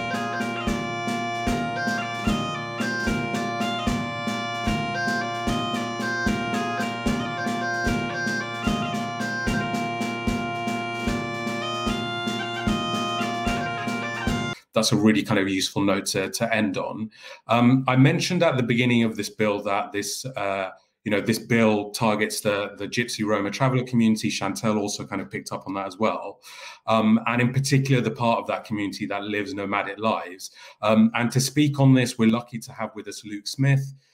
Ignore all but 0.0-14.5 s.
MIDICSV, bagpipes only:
0, 0, Header, 1, 2, 480
1, 0, Start_track
1, 0, Key_signature, -2, "major"
1, 0, Tempo, 533333
1, 1321, Time_signature, 6, 3, 24, 8
1, 13079, End_track
2, 0, Start_track
2, 0, Title_t, "Bagpipes"
2, 0, Program_c, 0, 109
2, 0, Note_on_c, 0, 46, 89
2, 0, Note_on_c, 0, 58, 89
2, 0, Note_on_c, 0, 65, 89
2, 0, Note_on_c, 0, 70, 103
2, 93, Note_off_c, 0, 70, 0
2, 93, Note_on_c, 0, 72, 84
2, 127, Note_off_c, 0, 72, 0
2, 127, Note_on_c, 0, 68, 84
2, 298, Note_off_c, 0, 68, 0
2, 298, Note_on_c, 0, 72, 57
2, 363, Note_off_c, 0, 72, 0
2, 363, Note_on_c, 0, 70, 85
2, 507, Note_off_c, 0, 70, 0
2, 507, Note_on_c, 0, 77, 69
2, 544, Note_off_c, 0, 77, 0
2, 544, Note_on_c, 0, 75, 69
2, 608, Note_off_c, 0, 75, 0
2, 608, Note_on_c, 0, 74, 94
2, 1324, Note_off_c, 0, 74, 0
2, 1324, Note_on_c, 0, 70, 93
2, 1586, Note_off_c, 0, 70, 0
2, 1586, Note_on_c, 0, 72, 91
2, 1780, Note_off_c, 0, 72, 0
2, 1780, Note_on_c, 0, 77, 98
2, 1815, Note_off_c, 0, 77, 0
2, 1815, Note_on_c, 0, 74, 98
2, 2021, Note_off_c, 0, 74, 0
2, 2021, Note_on_c, 0, 77, 99
2, 2058, Note_off_c, 0, 77, 0
2, 2058, Note_on_c, 0, 75, 99
2, 2293, Note_off_c, 0, 75, 0
2, 2293, Note_on_c, 0, 74, 90
2, 2503, Note_off_c, 0, 74, 0
2, 2503, Note_on_c, 0, 77, 94
2, 2533, Note_off_c, 0, 77, 0
2, 2533, Note_on_c, 0, 72, 94
2, 2761, Note_off_c, 0, 72, 0
2, 2761, Note_on_c, 0, 70, 99
2, 3014, Note_off_c, 0, 70, 0
2, 3014, Note_on_c, 0, 74, 101
2, 3248, Note_off_c, 0, 74, 0
2, 3248, Note_on_c, 0, 77, 112
2, 3409, Note_off_c, 0, 77, 0
2, 3409, Note_on_c, 0, 75, 76
2, 3482, Note_off_c, 0, 75, 0
2, 3482, Note_on_c, 0, 74, 103
2, 4204, Note_off_c, 0, 74, 0
2, 4204, Note_on_c, 0, 70, 104
2, 4452, Note_off_c, 0, 70, 0
2, 4452, Note_on_c, 0, 72, 100
2, 4691, Note_off_c, 0, 72, 0
2, 4691, Note_on_c, 0, 74, 96
2, 4943, Note_off_c, 0, 74, 0
2, 4943, Note_on_c, 0, 75, 93
2, 5182, Note_off_c, 0, 75, 0
2, 5182, Note_on_c, 0, 74, 98
2, 5420, Note_off_c, 0, 74, 0
2, 5420, Note_on_c, 0, 72, 92
2, 5650, Note_off_c, 0, 72, 0
2, 5650, Note_on_c, 0, 70, 107
2, 5889, Note_off_c, 0, 70, 0
2, 5889, Note_on_c, 0, 68, 90
2, 6100, Note_off_c, 0, 68, 0
2, 6100, Note_on_c, 0, 72, 85
2, 6138, Note_off_c, 0, 72, 0
2, 6138, Note_on_c, 0, 70, 85
2, 6373, Note_off_c, 0, 70, 0
2, 6373, Note_on_c, 0, 74, 94
2, 6480, Note_off_c, 0, 74, 0
2, 6480, Note_on_c, 0, 75, 68
2, 6528, Note_off_c, 0, 75, 0
2, 6528, Note_on_c, 0, 74, 99
2, 6641, Note_off_c, 0, 74, 0
2, 6641, Note_on_c, 0, 72, 65
2, 6702, Note_off_c, 0, 72, 0
2, 6702, Note_on_c, 0, 74, 86
2, 6854, Note_off_c, 0, 74, 0
2, 6854, Note_on_c, 0, 72, 85
2, 7092, Note_off_c, 0, 72, 0
2, 7092, Note_on_c, 0, 70, 97
2, 7288, Note_off_c, 0, 70, 0
2, 7288, Note_on_c, 0, 74, 88
2, 7326, Note_off_c, 0, 74, 0
2, 7326, Note_on_c, 0, 72, 88
2, 7567, Note_off_c, 0, 72, 0
2, 7567, Note_on_c, 0, 74, 93
2, 7764, Note_off_c, 0, 74, 0
2, 7764, Note_on_c, 0, 77, 86
2, 7804, Note_off_c, 0, 77, 0
2, 7804, Note_on_c, 0, 75, 86
2, 7937, Note_off_c, 0, 75, 0
2, 7937, Note_on_c, 0, 77, 68
2, 7966, Note_off_c, 0, 77, 0
2, 7966, Note_on_c, 0, 75, 68
2, 8035, Note_off_c, 0, 75, 0
2, 8035, Note_on_c, 0, 74, 82
2, 8280, Note_off_c, 0, 74, 0
2, 8280, Note_on_c, 0, 72, 87
2, 8521, Note_off_c, 0, 72, 0
2, 8521, Note_on_c, 0, 70, 80
2, 8578, Note_off_c, 0, 70, 0
2, 8578, Note_on_c, 0, 72, 72
2, 8644, Note_off_c, 0, 72, 0
2, 8644, Note_on_c, 0, 70, 76
2, 9973, Note_off_c, 0, 70, 0
2, 9973, Note_on_c, 0, 74, 114
2, 10458, Note_off_c, 0, 74, 0
2, 10458, Note_on_c, 0, 75, 109
2, 10702, Note_off_c, 0, 75, 0
2, 10702, Note_on_c, 0, 77, 109
2, 11154, Note_off_c, 0, 77, 0
2, 11154, Note_on_c, 0, 79, 100
2, 11183, Note_off_c, 0, 79, 0
2, 11183, Note_on_c, 0, 77, 100
2, 11309, Note_off_c, 0, 77, 0
2, 11309, Note_on_c, 0, 79, 83
2, 11344, Note_off_c, 0, 79, 0
2, 11344, Note_on_c, 0, 77, 83
2, 11412, Note_off_c, 0, 77, 0
2, 11412, Note_on_c, 0, 75, 112
2, 11867, Note_off_c, 0, 75, 0
2, 11867, Note_on_c, 0, 77, 106
2, 11901, Note_off_c, 0, 77, 0
2, 11901, Note_on_c, 0, 74, 106
2, 12105, Note_off_c, 0, 74, 0
2, 12105, Note_on_c, 0, 77, 85
2, 12137, Note_off_c, 0, 77, 0
2, 12137, Note_on_c, 0, 70, 85
2, 12213, Note_off_c, 0, 70, 0
2, 12213, Note_on_c, 0, 74, 65
2, 12248, Note_off_c, 0, 74, 0
2, 12248, Note_on_c, 0, 72, 65
2, 12291, Note_off_c, 0, 72, 0
2, 12291, Note_on_c, 0, 70, 96
2, 12401, Note_off_c, 0, 70, 0
2, 12401, Note_on_c, 0, 68, 61
2, 12444, Note_off_c, 0, 68, 0
2, 12444, Note_on_c, 0, 70, 91
2, 12624, Note_off_c, 0, 70, 0
2, 12624, Note_on_c, 0, 74, 104
2, 12752, Note_off_c, 0, 74, 0
2, 12752, Note_on_c, 0, 82, 79
2, 12789, Note_off_c, 0, 82, 0
2, 12789, Note_on_c, 0, 79, 79
2, 12864, Note_off_c, 0, 79, 0
2, 12864, Note_on_c, 0, 77, 125
2, 13079, Note_off_c, 0, 46, 0
2, 13079, Note_off_c, 0, 58, 0
2, 13079, Note_off_c, 0, 65, 0
2, 13079, Note_off_c, 0, 77, 0
2, 13079, End_track
0, 0, End_of_file